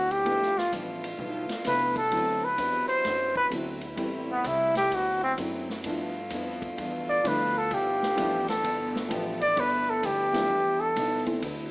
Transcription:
Already playing: upright bass D2, saxophone section C3 F#3 B3 E4, steel-string acoustic guitar D3 C4 F#4 B4, trumpet F#4
0.11 trumpet G4, ride
0.25 upright bass G1, steel-string acoustic guitar G2 F3 B3 E4, saxophone section B2 A3 E4 F4, grand piano F3 A3 B3 D4 E4, kick, ride
0.42 snare
0.58 trumpet F4, snare
0.72 upright bass A1, steel-string acoustic guitar G2 F3 B3 E4, kick, hi-hat pedal, ride
1.04 ride
1.18 upright bass B1, steel-string acoustic guitar G2 F3 B3 E4, kick
1.49 muted upright bass stroke, snare, ride
1.64 upright bass C2, steel-string acoustic guitar G2 F3 B3 E4, grand piano F3 A3 B3 D4 E4, trumpet B4, kick, snare, hi-hat pedal, ride
1.96 trumpet A4, kick, ride
2.10 upright bass D2, saxophone section C3 F#3 E4, steel-string acoustic guitar D3 C4 F#4 B4, grand piano F#3 A3 B3 C4 E4, kick, ride
2.44 trumpet B4
2.57 upright bass E2, steel-string acoustic guitar D3 C4 F#4 B4, kick, hi-hat pedal, ride
2.88 trumpet C5, muted upright bass stroke, ride
3.03 upright bass F#2, steel-string acoustic guitar D3 C4 F#4 B4, kick, snare, ride
3.36 trumpet B4, kick
3.50 upright bass D2, steel-string acoustic guitar D3 C4 F#4 B4, grand piano F#3 A3 B3 C4 E4, kick, hi-hat pedal, ride
3.81 ride
3.96 upright bass A1, steel-string acoustic guitar A2 G3 C4 E4, grand piano G3 A3 B3 C4 E4, kick, ride
4.00 saxophone section C3 G3 A3
4.32 trumpet B3
4.44 upright bass C2, steel-string acoustic guitar A2 G3 C4 E4, trumpet E4, kick, hi-hat pedal, ride
4.75 trumpet G4, snare, ride
4.91 upright bass D2, saxophone section C3 F#3 B3, steel-string acoustic guitar D3 C4 F#4 B4, trumpet F#4, kick, ride
5.24 trumpet C4
5.37 upright bass F#2, steel-string acoustic guitar D3 C4 F#4 B4, grand piano F#3 A3 B3 C4 E4, kick, hi-hat pedal, ride
5.70 snare
5.84 upright bass G2, steel-string acoustic guitar G2 F3 B3 E4, saxophone section D3 A3 B3 F4, grand piano F3 A3 B3 D4 E4, kick, ride
6.30 upright bass F2, steel-string acoustic guitar G2 F3 B3, kick, hi-hat pedal, ride
6.35 steel-string acoustic guitar E4
6.62 kick, ride
6.78 upright bass E2, steel-string acoustic guitar G2 F3 B3 E4, kick, ride
7.09 trumpet D5
7.24 upright bass D2, steel-string acoustic guitar G2 F3 B3 E4, grand piano F3 A3 B3 D4 E4, trumpet B4, kick, hi-hat pedal, ride
7.58 trumpet A4
7.70 upright bass B1, steel-string acoustic guitar G2 F3 B3 E4, kick, ride
7.74 trumpet G4
8.02 snare
8.15 upright bass A1, steel-string acoustic guitar G2 F3 B3 E4, grand piano F3 A3 B3 D4 E4, kick, hi-hat pedal, ride
8.48 trumpet A4, snare, ride
8.61 upright bass G1, steel-string acoustic guitar G2 F3 B3 E4, saxophone section E4, kick, ride
8.96 snare
9.09 upright bass A1, steel-string acoustic guitar G2 F3 B3 E4, grand piano F3 A3 B3 D4 G4, kick, hi-hat pedal, ride
9.41 trumpet D5, ride
9.55 upright bass G1, steel-string acoustic guitar G2 F3 B3 E4, kick, ride
9.60 trumpet B4
9.90 trumpet A4
10.02 upright bass D2, steel-string acoustic guitar G2 F3 B3 E4, trumpet G4, kick, hi-hat pedal, ride
10.33 grand piano F3 A3 B3 D4 E4, snare, ride
10.49 upright bass E2, steel-string acoustic guitar G2 F3 B3 E4, kick
10.80 trumpet A4
10.95 upright bass B1, steel-string acoustic guitar G2 F3 B3 E4, kick, hi-hat pedal, ride
11.26 grand piano E3 A3 B3 C4 A4, ride
11.42 upright bass D2, saxophone section C3 F#3 B3 E4, steel-string acoustic guitar D3 C4 F#4 B4, kick, ride

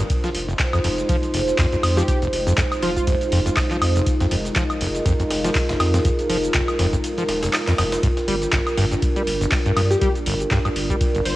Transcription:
0.10 analog synth pad G#3 D#4 F4 C5, kick, closed hi-hat, ride, cabasa
0.24 acid bass F3, snare, closed hi-hat, cabasa
0.35 analog synth bass F1, open hi-hat, ride
0.48 acid bass F1, snare, closed hi-hat, cabasa
0.59 kick, snare, clap, closed hi-hat, ride, cabasa
0.73 acid bass F2, closed hi-hat, cabasa, high woodblock
0.84 analog synth bass F1, acid bass F2, open hi-hat, ride
0.98 snare, closed hi-hat, cabasa
1.09 acid bass F3, kick, closed hi-hat, ride, cabasa
1.23 closed hi-hat, cabasa
1.34 acid bass F1, analog synth bass F1, open hi-hat
1.48 snare, closed hi-hat, cabasa
1.58 acid bass F2, kick, snare, clap, open hi-hat, ride, cabasa
1.72 acid bass F2, closed hi-hat, cabasa
1.83 analog synth bass F2, open hi-hat, ride, high woodblock
1.97 acid bass F3, digital synth lead G4, snare, closed hi-hat, cabasa
2.08 digital synth lead G4, kick, closed hi-hat, ride, cabasa
2.22 acid bass F1, closed hi-hat, cabasa
2.33 analog synth bass F1, open hi-hat, ride
2.47 acid bass F2, closed hi-hat, ride, cabasa
2.58 acid bass F2, kick, snare, clap, closed hi-hat, ride, cabasa
2.72 closed hi-hat, cabasa, high woodblock
2.82 analog synth bass F1, acid bass F3, digital synth lead F4, open hi-hat, ride
2.96 digital synth lead F4, kick, closed hi-hat, cabasa
3.07 acid bass F1, kick, closed hi-hat, ride, cabasa
3.21 closed hi-hat, cabasa
3.32 analog synth bass F1, acid bass F2, open hi-hat, ride
3.46 acid bass F2, snare, closed hi-hat, cabasa
3.57 kick, snare, clap, open hi-hat, ride, cabasa, high woodblock
3.71 acid bass F3, clap, closed hi-hat, cabasa
3.82 analog synth bass F2, open hi-hat, ride, high woodblock
3.96 acid bass F1, closed hi-hat, ride, cabasa
4.06 analog synth pad A#4, kick, closed hi-hat, ride, cabasa
4.20 acid bass F2, snare, closed hi-hat, cabasa
4.31 analog synth bass F1, acid bass F2, open hi-hat, ride
4.45 snare, closed hi-hat, cabasa
4.56 acid bass F3, kick, snare, clap, closed hi-hat, ride, cabasa
4.70 closed hi-hat, cabasa, high woodblock
4.81 acid bass F1, analog synth bass F1, open hi-hat, ride
4.95 snare, closed hi-hat, cabasa
5.06 acid bass F2, kick, closed hi-hat, ride, cabasa
5.19 acid bass F2, closed hi-hat, cabasa
5.30 analog synth bass F1, snare, open hi-hat, ride
5.44 acid bass F3, snare, closed hi-hat, ride, cabasa
5.55 kick, snare, clap, open hi-hat, ride, cabasa
5.69 acid bass F1, snare, closed hi-hat, ride, cabasa
5.80 analog synth bass F2, snare, open hi-hat, ride, high woodblock
5.94 acid bass F2, snare, closed hi-hat, ride, cabasa
6.05 acid bass F2, kick, closed hi-hat, ride, cabasa
6.19 closed hi-hat, cabasa
6.30 analog synth bass F1, acid bass F3, open hi-hat, ride
6.44 closed hi-hat, ride, cabasa
6.54 acid bass F1, kick, snare, clap, closed hi-hat, ride, cabasa
6.68 closed hi-hat, cabasa, high woodblock
6.79 analog synth bass F1, acid bass F2, snare, open hi-hat, ride
6.93 acid bass F2, kick, closed hi-hat, cabasa
7.04 closed hi-hat, ride, cabasa
7.18 acid bass F3, snare, closed hi-hat, cabasa
7.29 analog synth bass D#1, snare, open hi-hat, ride
7.43 acid bass F1, snare, closed hi-hat, ride, cabasa
7.54 snare, clap, open hi-hat, ride, cabasa, high woodblock
7.67 acid bass F2, snare, clap, closed hi-hat, ride, cabasa
7.78 analog synth bass F1, acid bass F2, snare, open hi-hat, ride, high woodblock
7.92 snare, closed hi-hat, ride, cabasa
8.03 acid bass G2, analog synth pad G3 D4, kick, closed hi-hat, ride, cabasa
8.17 snare, closed hi-hat, cabasa
8.28 analog synth bass G1, acid bass G3, open hi-hat, ride
8.42 snare, closed hi-hat, cabasa
8.53 acid bass G1, kick, snare, clap, closed hi-hat, ride, cabasa
8.67 closed hi-hat, cabasa, high woodblock
8.78 analog synth bass G1, acid bass G2, open hi-hat, ride
8.91 acid bass G2, snare, closed hi-hat, cabasa
9.02 kick, closed hi-hat, ride, cabasa
9.16 acid bass G3, closed hi-hat, cabasa
9.27 analog synth bass G1, open hi-hat
9.41 acid bass G1, snare, closed hi-hat, cabasa
9.52 kick, snare, clap, open hi-hat, ride, cabasa
9.66 acid bass G2, closed hi-hat, cabasa
9.77 analog synth bass G2, acid bass G2, open hi-hat, ride, high woodblock
9.91 digital synth lead G4, snare, closed hi-hat, cabasa
10.01 acid bass G3, digital synth lead G4, kick, closed hi-hat, ride, cabasa
10.15 closed hi-hat, cabasa
10.26 analog synth bass G1, acid bass G1, open hi-hat, ride
10.40 closed hi-hat, ride, cabasa
10.51 acid bass G2, kick, snare, clap, closed hi-hat, ride, cabasa
10.65 acid bass G2, closed hi-hat, cabasa, high woodblock
10.76 analog synth bass G1, open hi-hat, ride
10.90 acid bass G3, kick, closed hi-hat, cabasa
11.01 kick, closed hi-hat, ride, cabasa
11.15 acid bass G1, closed hi-hat, cabasa
11.25 analog synth bass G1, digital synth lead C5, open hi-hat, ride

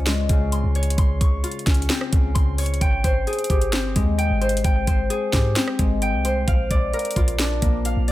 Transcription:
Already playing: 808-style bass C#2, harp C#4 D#4 F4 D#5 C6 C#6
0.06 harp G#3, snare, closed hi-hat
0.29 808-style bass C#2, harp C#3, kick, closed hi-hat
0.52 harp C6, closed hi-hat
0.64 808-style bass C#2
0.75 harp C#5, closed hi-hat
0.83 closed hi-hat
0.90 closed hi-hat
0.98 808-style bass C#2, harp C6, kick, closed hi-hat
1.21 808-style bass C#2, harp C#6, kick, closed hi-hat
1.43 harp F4, closed hi-hat
1.51 closed hi-hat
1.59 closed hi-hat
1.66 808-style bass C#2, harp C#4, kick, snare, closed hi-hat
1.74 closed hi-hat
1.82 closed hi-hat
1.90 harp C4, snare, closed hi-hat
2.01 cross-stick
2.13 808-style bass C#2, harp C#3, kick, closed hi-hat
2.35 808-style bass C#2, harp C6, kick, closed hi-hat
2.58 harp C#5, closed hi-hat, open hi-hat
2.66 closed hi-hat
2.74 closed hi-hat
2.81 808-style bass G#1, harp G5, kick, closed hi-hat
3.04 808-style bass G#1, harp C5, kick, closed hi-hat
3.27 harp G#4, closed hi-hat
3.33 closed hi-hat
3.39 closed hi-hat
3.44 closed hi-hat
3.50 808-style bass G#1, harp G4, kick, closed hi-hat
3.61 closed hi-hat
3.73 808-style bass G1, harp C4, snare, closed hi-hat
3.96 808-style bass D#2, harp G#3, kick, closed hi-hat
4.18 harp G5, closed hi-hat
4.30 808-style bass G#1
4.41 harp C5, closed hi-hat
4.49 closed hi-hat
4.57 closed hi-hat
4.64 808-style bass G#1, harp G5, kick, closed hi-hat
4.87 808-style bass G#1, harp C5, kick, closed hi-hat
5.10 harp G#4, closed hi-hat
5.33 808-style bass G#2, harp G4, kick, snare, closed hi-hat
5.56 harp C4, snare, closed hi-hat
5.68 cross-stick
5.79 808-style bass G#1, harp G#3, kick, closed hi-hat
6.02 harp G5, closed hi-hat
6.13 808-style bass C2
6.25 harp C5, closed hi-hat
6.47 808-style bass A#1, harp F5, kick, closed hi-hat
6.71 808-style bass A#1, harp D5, kick, closed hi-hat
6.93 harp A#4, closed hi-hat
6.99 closed hi-hat
7.05 closed hi-hat
7.11 closed hi-hat
7.16 808-style bass A#1, harp F4, kick, closed hi-hat
7.28 closed hi-hat
7.39 harp D4, snare, closed hi-hat
7.62 808-style bass A#1, harp A#3, kick, closed hi-hat
7.85 harp F5, closed hi-hat
7.97 808-style bass A#1
8.08 closed hi-hat

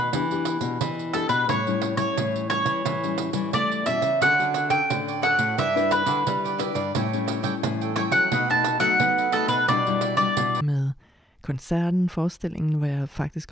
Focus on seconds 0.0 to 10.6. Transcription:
Already playing: mandolin B4
0.13 nylon-string guitar E3 B3 D4 G4, pandeiro
0.31 nylon-string guitar B3 D4 G4, pandeiro
0.45 pandeiro
0.61 nylon-string guitar B2 B3 D4 G4, pandeiro
0.81 nylon-string guitar B2 E3, pandeiro
0.99 pandeiro
1.13 nylon-string guitar B3 D4 G4, mandolin A4, pandeiro
1.29 nylon-string guitar B2, mandolin B4, pandeiro
1.49 nylon-string guitar A2 G3 C#4 E4, mandolin C#5, pandeiro
1.67 nylon-string guitar G3 C#4 E4, pandeiro
1.82 pandeiro
1.97 nylon-string guitar G3 C#4 E4, mandolin C#5, pandeiro
2.17 nylon-string guitar A2 E3, pandeiro
2.36 pandeiro
2.49 nylon-string guitar G3 C#4 E4, mandolin C#5, pandeiro
2.65 nylon-string guitar E3, pandeiro
2.85 nylon-string guitar A2 E3, pandeiro
3.03 nylon-string guitar G3 C#4 E4, pandeiro
3.18 pandeiro
3.33 nylon-string guitar E3 G3 C#4 E4, pandeiro
3.53 nylon-string guitar E3 A3, mandolin D5, pandeiro
3.72 pandeiro
3.86 nylon-string guitar B2 G3 C#4 E4, mandolin E5, pandeiro
4.02 nylon-string guitar C#3, pandeiro
4.21 nylon-string guitar D3 C#4 F#4 A4, cavaquinho F#4 A4 C#5 D5, mandolin F#5, pandeiro
4.39 nylon-string guitar C#4 F#4 A4, pandeiro
4.54 cavaquinho F#4 A4 C#5 D5, pandeiro
4.69 nylon-string guitar C#4 A4, cavaquinho F#4 A4 C#5 D5, mandolin G5, pandeiro
4.90 nylon-string guitar A2 D3, pandeiro
5.08 cavaquinho A4 C#5 D5, pandeiro
5.22 nylon-string guitar C#4 F#4 A4, cavaquinho F#4 A4 C#5 D5, mandolin F#5, pandeiro
5.38 nylon-string guitar A2, cavaquinho A4 C#5 D5, pandeiro
5.57 nylon-string guitar G2 G3 D4 E4 B4, cavaquinho E4 G4 B4 D5, mandolin E5, pandeiro
5.76 nylon-string guitar D4 E4 B4, cavaquinho G4 B4 D5, pandeiro
5.91 mandolin B4, pandeiro
6.06 nylon-string guitar D3 D4 E4 B4, cavaquinho E4 G4 B4 D5, pandeiro
6.26 nylon-string guitar D3 G3, pandeiro
6.44 cavaquinho G4 B4 D5, pandeiro
6.58 nylon-string guitar D4 E4 B4, cavaquinho E4 G4 B4 D5, pandeiro
6.74 nylon-string guitar G2, cavaquinho G4 B4 D5, pandeiro
6.95 nylon-string guitar A2 G3 C#4 E4, cavaquinho G4 A4 C#5 G5, pandeiro
7.13 nylon-string guitar G3 C#4 E4, pandeiro
7.27 cavaquinho G4 A4 C#5 G5, pandeiro
7.43 nylon-string guitar G3 C#4 E4, cavaquinho G4 A4 C#5 G5, pandeiro
7.63 nylon-string guitar A2 E3, pandeiro
7.81 cavaquinho A4 C#5 G5, pandeiro
7.96 nylon-string guitar G3 C#4 E4, cavaquinho G4 A4 C#5 G5, mandolin C#5, pandeiro
8.11 nylon-string guitar F#3, cavaquinho A4 C#5 G5, mandolin F#5, pandeiro
8.32 nylon-string guitar B2 A3 D#4 F#4, cavaquinho D#4 A4 B4 D#5, pandeiro
8.50 nylon-string guitar A3 D#4 F#4, cavaquinho A4 B4 D#5, mandolin A5, pandeiro
8.64 pandeiro
8.80 nylon-string guitar F#3 A3 D#4 F#4, cavaquinho D#4 A4 B4 D#5, mandolin F#5, pandeiro
9.00 nylon-string guitar F#3 B3, pandeiro
9.18 cavaquinho A4 B4 D#5, pandeiro
9.32 nylon-string guitar A3 D#4 F#4, cavaquinho D#4 A4 B4 D#5, mandolin A4, pandeiro
9.48 nylon-string guitar B2, cavaquinho A4 B4 D#5, mandolin B4, pandeiro
9.68 nylon-string guitar B2 G3 D4 E4, cavaquinho E4 G4 B4 D5, mandolin D5, pandeiro
9.87 nylon-string guitar G3 D4 E4, pandeiro
10.01 cavaquinho E4 G4 B4 D5, pandeiro
10.17 nylon-string guitar G3 D4 E4, cavaquinho E4 G4 B4 D5, mandolin D5, pandeiro
10.37 nylon-string guitar B2, pandeiro
10.55 cavaquinho G4 B4 D5, pandeiro

